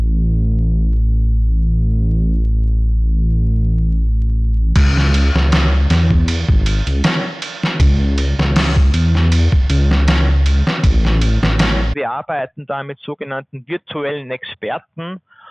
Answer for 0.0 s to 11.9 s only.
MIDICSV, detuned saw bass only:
0, 0, Header, 1, 2, 480
1, 0, Start_track
1, 0, Tempo, 759494
1, 1088, Time_signature, 4, 2, 24, 8
1, 7547, End_track
2, 0, Start_track
2, 0, Title_t, "Detuned saw bass"
2, 0, Program_c, 0, 39
2, 0, Note_on_c, 0, 33, 80
2, 2986, Note_off_c, 0, 33, 0
2, 3008, Note_on_c, 0, 37, 99
2, 3354, Note_off_c, 0, 37, 0
2, 3380, Note_on_c, 0, 37, 87
2, 3708, Note_off_c, 0, 37, 0
2, 3728, Note_on_c, 0, 40, 96
2, 4074, Note_off_c, 0, 40, 0
2, 4101, Note_on_c, 0, 32, 85
2, 4309, Note_off_c, 0, 32, 0
2, 4339, Note_on_c, 0, 37, 94
2, 4435, Note_off_c, 0, 37, 0
2, 4928, Note_on_c, 0, 37, 102
2, 5274, Note_off_c, 0, 37, 0
2, 5300, Note_on_c, 0, 37, 91
2, 5628, Note_off_c, 0, 37, 0
2, 5647, Note_on_c, 0, 40, 101
2, 5994, Note_off_c, 0, 40, 0
2, 6128, Note_on_c, 0, 37, 105
2, 6714, Note_off_c, 0, 37, 0
2, 6849, Note_on_c, 0, 33, 98
2, 7195, Note_off_c, 0, 33, 0
2, 7220, Note_on_c, 0, 33, 88
2, 7547, Note_off_c, 0, 33, 0
2, 7547, End_track
0, 0, End_of_file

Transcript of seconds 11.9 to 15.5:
Wir arbeiten da mit sogenannten virtuellen Experten